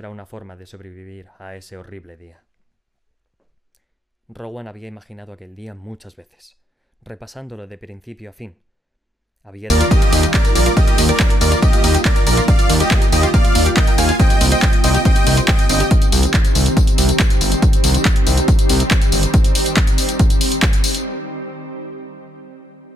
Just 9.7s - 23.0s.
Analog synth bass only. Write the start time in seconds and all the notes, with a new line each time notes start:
9.70 D#2
10.13 D#2
10.55 A#1
10.98 D#2
11.41 D#2
11.84 D#2
12.27 A#1
12.69 D#2
13.12 D#2
13.55 D#2
13.98 D#2
14.41 C2
14.84 C2
15.27 C2
15.70 G1
16.12 C2
16.55 C2
16.98 C2
17.41 G1
17.84 C2
18.27 C2
18.70 C2
19.12 G1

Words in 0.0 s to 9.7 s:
era una forma de sobrevivir a ese horrible día. Rowan había imaginado aquel día muchas veces, repasándolo de principio a fin. Había